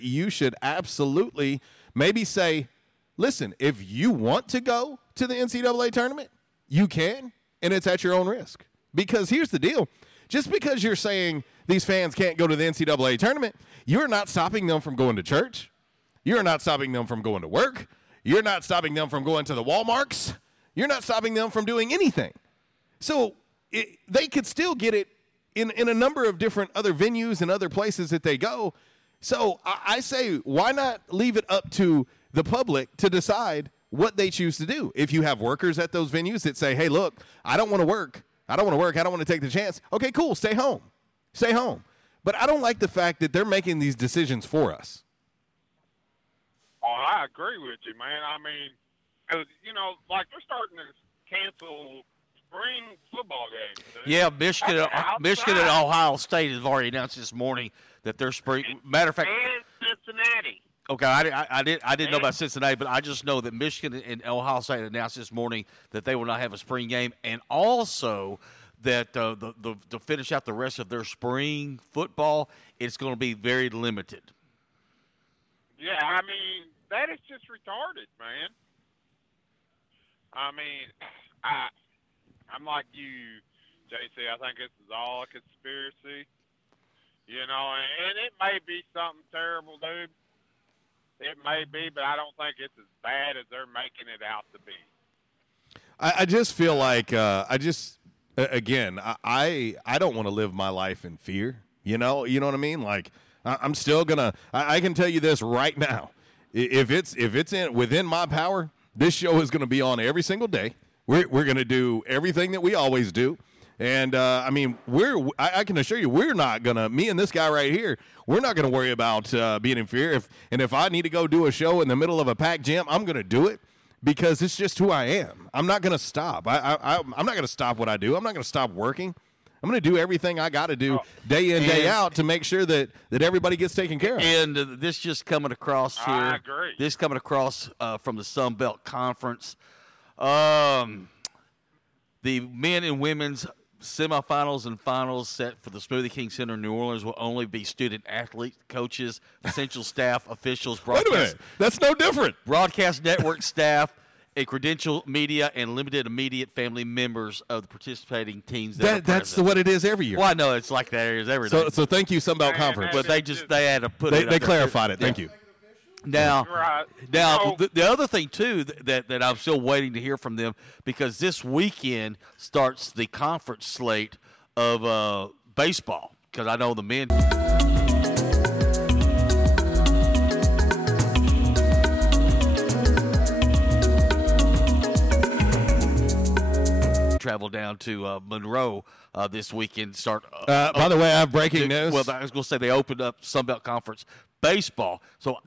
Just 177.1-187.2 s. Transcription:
177.10 177.42 C#2 medium
177.10 181.24 E3 medium
177.10 185.76 B3 medium
177.10 181.24 F#4 medium
177.10 177.90 E5 loud
177.19 kick loud
177.19 shaker soft
177.31 177.47 E4 loud
177.31 cross-stick medium
177.31 shaker soft
177.47 177.84 G#1 medium
177.47 shaker soft
177.60 177.87 C#4 loud
177.60 shaker medium
177.76 kick medium
177.76 frame drum medium
177.76 shaker soft
177.88 178.01 C#2 medium
177.88 178.03 B3 medium
177.88 178.19 D#5 loud
177.88 shaker soft
178.04 178.31 G#4 medium
178.04 shaker soft
178.16 178.30 C5 medium
178.16 frame drum medium
178.16 shaker medium
178.30 178.42 C#2 medium
178.30 178.44 G#4 medium
178.30 179.03 C#5 medium
178.30 shaker soft
178.45 cross-stick medium
178.45 mid tom medium
178.45 shaker soft
178.61 178.68 G#4 medium
178.61 kick loud
178.61 shaker soft
178.74 shaker medium
178.89 179.25 C#2 medium
178.89 179.00 B3 medium
178.89 mid tom medium
178.89 shaker soft
179.01 179.17 C#4 medium
179.01 179.57 D#5 loud
179.01 kick loud
179.01 shaker soft
179.18 mid tom medium
179.18 shaker soft
179.29 179.68 C#2 medium
179.29 179.45 F#4 medium
179.29 shaker medium
179.46 kick loud
179.46 shaker soft
179.58 179.73 E4 loud
179.58 180.67 D#5 medium
179.58 cross-stick medium
179.58 shaker soft
179.74 180.10 G#1 medium
179.74 shaker soft
179.86 180.13 C#4 loud
179.86 shaker medium
180.02 kick medium
180.02 shaker soft
180.14 180.27 C#2 medium
180.14 180.30 B3 medium
180.14 shaker soft
180.31 180.57 G#4 medium
180.31 shaker soft
180.43 kick loud
180.43 shaker medium
180.59 180.68 C#2 medium
180.59 180.70 G#4 medium
180.59 cross-stick soft
180.59 shaker soft
180.71 cross-stick medium
180.71 shaker soft
180.87 180.94 G#4 medium
180.87 mid tom medium
180.87 shaker soft
180.99 mid tom medium
180.99 frame drum medium
180.99 shaker medium
181.15 181.52 C#2 medium
181.15 181.26 B3 loud
181.15 shaker soft
181.27 185.77 A#3 medium
181.27 181.43 C#4 medium
181.27 185.77 D#4 medium
181.27 kick loud
181.27 shaker soft
181.44 mid tom medium
181.44 shaker soft
181.56 181.95 C#2 loud
181.56 181.71 F#4 medium
181.56 182.42 D#5 loud
181.56 shaker medium
181.72 kick loud
181.72 shaker soft
181.84 181.99 D#4 loud
181.84 cross-stick medium
181.84 shaker soft
182.01 182.37 G#1 medium
182.01 shaker soft
182.12 182.39 C#4 loud
182.12 shaker medium
182.28 kick medium
182.28 frame drum medium
182.28 shaker soft
182.41 182.53 C#2 medium
182.41 182.56 B3 medium
182.41 182.71 C#5 loud
182.41 shaker soft
182.57 182.84 G#4 medium
182.57 shaker soft
182.69 182.99 B4 medium
182.69 frame drum medium
182.69 shaker medium
182.85 182.95 C#2 medium
182.85 182.97 G#4 medium
182.85 shaker soft
182.97 183.18 C#5 medium
182.97 cross-stick medium
182.97 mid tom medium
182.97 shaker soft
183.13 183.20 G#4 medium
183.13 kick medium
183.13 shaker soft
183.19 183.27 E5 medium
183.26 185.24 D#5 loud
183.26 shaker medium
183.42 183.78 C#2 medium
183.42 183.53 B3 medium
183.42 mid tom medium
183.42 shaker soft
183.54 183.69 C#4 medium
183.54 kick loud
183.54 shaker soft
183.70 mid tom medium
183.70 shaker soft
183.82 184.21 C#2 loud
183.82 183.98 F#4 medium
183.82 shaker medium
183.98 kick loud
183.98 shaker soft
184.10 184.26 D#4 medium
184.10 cross-stick loud
184.10 shaker soft
184.26 184.63 G#1 loud
184.26 shaker soft
184.39 184.66 C#4 loud
184.39 shaker medium
184.54 kick medium
184.54 frame drum medium
184.54 shaker soft
184.67 184.80 C#2 medium
184.67 184.83 B3 medium
184.67 shaker soft
184.83 184.94 G#4 medium
184.83 shaker soft
184.95 kick loud
184.95 shaker medium
185.11 185.21 C#2 medium
185.11 185.23 C#5 medium
185.11 cross-stick soft
185.11 shaker soft
185.23 cross-stick loud
185.23 shaker soft
185.40 185.52 G#3 loud
185.40 kick medium
185.40 mid tom medium
185.40 shaker soft
185.52 mid tom medium
185.52 frame drum medium
185.52 shaker medium
185.68 185.77 G#1 medium
185.68 185.80 C#5 medium
185.68 shaker soft
185.78 187.19 C#2 medium
185.78 187.18 F#3 medium
185.78 187.19 F#3 medium
185.78 187.18 A#3 medium
185.78 187.19 C#4 medium
185.78 187.19 E4 medium
185.78 187.19 G#4 medium
185.78 shaker soft
185.82 187.19 G#4 medium
185.96 mid tom medium
185.96 shaker soft
186.09 shaker medium
186.26 shaker soft
186.37 187.19 D#5 loud
186.37 cross-stick medium
186.37 shaker soft
186.54 shaker soft
186.66 shaker medium
186.82 frame drum medium
186.82 shaker soft
186.95 shaker soft
187.11 shaker soft

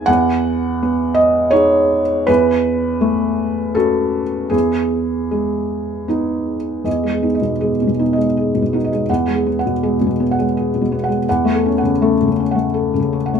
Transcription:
0.00 0.10 B3 medium
0.00 0.10 G#5 medium
0.06 2.24 E2 medium
0.06 1.17 F#5 loud
0.83 1.99 B3 soft
1.14 1.53 D#5 medium
1.51 2.23 D#4 soft
1.51 2.23 G#4 medium
1.51 2.26 C#5 medium
2.27 4.49 E2 medium
2.27 3.75 B4 loud
3.01 4.21 A3 medium
3.75 4.49 C#4 soft
3.75 4.49 F#4 soft
3.75 4.52 A4 medium
4.50 6.81 E2 medium
4.50 6.07 G#4 medium
5.31 6.56 G#3 soft
6.08 6.82 B3 soft
6.08 6.82 D#4 soft
6.84 9.04 E2 soft
6.84 7.25 D#5 soft
7.03 7.34 G#3 soft
7.12 7.51 G#4 soft
7.23 7.40 B3 soft
7.23 7.40 D#4 soft
7.35 7.75 D#5 soft
7.41 7.71 B2 soft
7.61 7.91 G#3 soft
7.61 8.00 G#4 soft
7.82 7.86 B2 soft
7.87 8.26 B2 soft
7.99 8.15 B3 soft
7.99 8.15 D#4 soft
8.13 8.51 D#5 soft
8.18 8.76 G#3 soft
8.37 8.75 G#4 soft
8.54 8.61 B2 soft
8.62 9.00 B2 soft
8.73 8.89 B3 soft
8.73 8.89 D#4 soft
8.85 9.09 D#5 soft
8.92 9.10 G#3 soft
9.10 11.23 E2 soft
9.10 9.48 F#5 soft
9.27 9.57 G#3 soft
9.33 9.72 G#4 soft
9.46 9.62 B3 soft
9.59 9.97 F#5 soft
9.66 9.94 B2 soft
9.83 10.11 G#3 soft
9.83 10.21 G#4 soft
10.01 10.05 B2 soft
10.07 10.45 B2 soft
10.20 10.35 B3 soft
10.31 10.69 F#5 soft
10.39 10.95 G#3 soft
10.57 10.94 G#4 soft
10.75 10.80 B2 soft
10.81 11.18 B2 soft
10.92 11.07 B3 soft
11.04 11.27 F#5 soft
11.09 11.26 G#3 soft
11.29 13.39 E2 medium
11.29 11.66 F#5 medium
11.45 11.74 A3 soft
11.54 11.91 A4 soft
11.66 11.81 C#4 soft
11.78 12.16 F#5 soft
11.84 12.12 C#3 soft
12.02 12.30 A3 soft
12.02 12.40 A4 soft
12.22 12.26 C#3 soft
12.28 12.66 C#3 soft
12.40 12.55 C#4 soft
12.51 13.16 A3 soft
12.51 12.90 F#5 soft
12.74 13.14 A4 soft
12.94 12.98 C#3 soft
13.00 13.39 C#3 soft
13.13 13.29 C#4 soft
13.26 13.39 F#5 soft
13.33 13.39 A3 soft

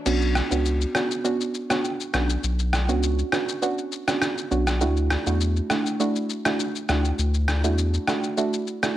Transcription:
0.06 0.41 B1 loud
0.06 0.47 B3 medium
0.06 0.47 C#4 medium
0.06 0.48 D4 medium
0.06 0.48 F#4 loud
0.06 crash medium
0.06 shaker medium
0.21 shaker soft
0.35 cross-stick loud
0.35 shaker medium
0.51 0.85 C#2 medium
0.51 0.91 B3 medium
0.51 0.92 C#4 medium
0.51 0.92 D4 medium
0.51 0.92 F#4 medium
0.51 shaker medium
0.65 shaker medium
0.81 shaker soft
0.95 1.22 B3 medium
0.95 1.22 C#4 medium
0.95 1.22 D4 medium
0.95 1.23 F#4 medium
0.95 cross-stick medium
0.95 shaker medium
1.11 shaker medium
1.24 1.41 B3 medium
1.24 1.41 C#4 medium
1.24 1.41 D4 medium
1.24 1.41 F#4 loud
1.24 shaker medium
1.41 shaker medium
1.54 shaker medium
1.70 1.85 B3 medium
1.70 1.85 C#4 medium
1.70 1.85 D4 medium
1.70 1.85 F#4 medium
1.70 cross-stick loud
1.70 shaker medium
1.84 shaker medium
2.00 shaker medium
2.13 2.37 B1 medium
2.13 2.30 B3 medium
2.13 2.30 C#4 medium
2.13 2.30 D4 medium
2.13 2.30 F#4 medium
2.13 cross-stick medium
2.13 shaker medium
2.30 shaker medium
2.44 2.90 B1 loud
2.44 shaker medium
2.59 shaker soft
2.73 cross-stick loud
2.73 shaker medium
2.89 3.23 C#2 medium
2.89 3.29 B3 medium
2.89 3.29 C#4 medium
2.89 3.29 D4 medium
2.89 3.29 F#4 medium
2.89 shaker medium
3.03 shaker medium
3.19 shaker soft
3.32 3.60 B3 medium
3.32 3.60 C#4 medium
3.32 3.60 D4 medium
3.32 3.60 F#4 medium
3.32 cross-stick medium
3.32 shaker medium
3.48 shaker medium
3.62 3.78 B3 medium
3.62 3.79 C#4 medium
3.62 3.79 D4 medium
3.62 3.79 F#4 loud
3.62 shaker medium
3.78 shaker medium
3.92 shaker medium
4.07 4.22 B3 medium
4.07 4.22 C#4 medium
4.07 4.22 D4 medium
4.07 4.22 F#4 medium
4.07 cross-stick loud
4.07 shaker medium
4.22 cross-stick medium
4.22 shaker medium
4.38 shaker medium
4.51 4.83 B1 medium
4.51 4.67 B3 medium
4.51 4.68 C#4 medium
4.51 4.68 D4 medium
4.51 4.68 F#4 medium
4.51 shaker medium
4.67 cross-stick loud
4.67 shaker medium
4.81 5.17 D2 loud
4.81 5.23 A3 medium
4.81 5.23 D4 medium
4.81 5.23 E4 medium
4.81 5.23 F#4 medium
4.81 shaker medium
4.97 shaker soft
5.10 cross-stick loud
5.10 shaker medium
5.26 5.61 E2 medium
5.26 5.67 A3 medium
5.26 5.67 D4 medium
5.26 5.67 E4 medium
5.26 5.67 F#4 medium
5.26 shaker medium
5.41 shaker medium
5.56 shaker soft
5.70 5.97 A3 medium
5.70 5.98 D4 medium
5.70 5.98 E4 medium
5.70 5.98 F#4 medium
5.70 cross-stick medium
5.70 shaker medium
5.86 shaker medium
6.00 6.16 A3 medium
6.00 6.16 D4 medium
6.00 6.16 E4 medium
6.00 6.16 F#4 loud
6.00 shaker medium
6.16 shaker medium
6.29 shaker medium
6.45 6.60 A3 medium
6.45 6.60 D4 medium
6.45 6.60 E4 medium
6.45 6.60 F#4 medium
6.45 cross-stick loud
6.45 shaker medium
6.60 shaker medium
6.75 shaker medium
6.89 7.12 D2 medium
6.89 7.05 A3 medium
6.89 7.05 D4 medium
6.89 7.05 E4 medium
6.89 7.06 F#4 medium
6.89 cross-stick loud
6.89 shaker medium
7.05 shaker medium
7.19 7.66 D2 loud
7.19 shaker medium
7.34 shaker soft
7.48 cross-stick loud
7.48 shaker medium
7.64 7.98 E2 medium
7.64 8.04 A3 medium
7.64 8.04 D4 medium
7.64 8.04 E4 medium
7.64 8.05 F#4 medium
7.64 shaker medium
7.78 shaker medium
7.94 shaker soft
8.07 8.35 A3 medium
8.07 8.35 D4 medium
8.07 8.35 E4 medium
8.07 8.36 F#4 medium
8.07 cross-stick medium
8.07 shaker medium
8.23 shaker medium
8.37 8.54 A3 medium
8.37 8.54 D4 medium
8.37 8.54 E4 medium
8.37 8.54 F#4 loud
8.37 shaker medium
8.53 shaker medium
8.67 shaker medium
8.83 8.97 A3 medium
8.83 8.97 D4 medium
8.83 8.97 E4 medium
8.83 8.97 F#4 medium
8.83 cross-stick loud
8.83 shaker medium

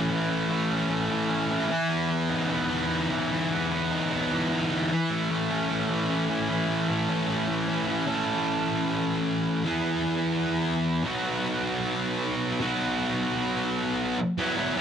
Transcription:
0.00 0.10 E3 medium
0.00 0.28 A3 medium
0.00 0.69 C#4 medium
0.10 1.10 E3 medium
0.30 0.49 A3 medium
0.50 0.89 A3 medium
0.71 1.28 C#4 medium
0.90 1.70 A3 medium
1.11 1.51 E3 medium
1.30 1.70 C#4 medium
1.51 1.69 E3 medium
1.70 2.70 E3 medium
1.89 2.08 B3 medium
2.09 2.49 B3 medium
2.30 2.89 D#4 medium
2.50 3.50 B3 medium
2.70 3.10 E3 medium
2.90 3.90 D#4 medium
3.11 3.31 E3 medium
3.31 4.31 E3 medium
3.51 3.70 B3 medium
3.71 4.09 B3 medium
3.91 4.50 D#4 medium
4.11 4.90 B3 medium
4.31 4.69 E3 medium
4.51 4.91 D#4 medium
4.70 4.91 E3 medium
4.91 5.89 E3 medium
5.11 5.30 A3 medium
5.31 5.70 A3 medium
5.50 6.09 C#4 medium
5.70 6.68 A3 medium
5.89 6.28 E3 medium
6.09 7.08 C#4 medium
6.29 6.48 E3 medium
6.49 7.47 E3 medium
6.69 6.88 A3 medium
6.89 7.27 A3 medium
7.09 7.66 C#4 medium
7.28 8.06 A3 medium
7.48 7.87 E3 medium
7.68 8.07 C#4 medium
7.88 8.05 E3 medium
8.06 9.63 E3 medium
8.06 9.64 A3 medium
8.06 9.65 C#4 medium
8.06 9.66 A4 loud
9.64 11.02 E3 medium
9.64 11.04 B3 medium
9.64 11.03 E4 medium
9.64 11.03 G#4 medium
11.04 12.60 F#3 medium
11.04 12.61 B3 medium
11.04 12.61 D#4 medium
11.04 12.62 F#4 loud
12.60 14.17 F#3 medium
12.60 14.17 B3 medium
12.60 14.18 D#4 medium
12.60 14.18 F#4 medium
14.38 14.57 F#3 loud
14.38 14.56 B3 loud
14.38 14.57 E4 loud
14.57 14.76 F#3 medium
14.57 14.76 B3 medium
14.57 14.76 E4 medium
14.76 14.81 F#3 medium
14.76 14.81 B3 loud
14.76 14.81 E4 loud

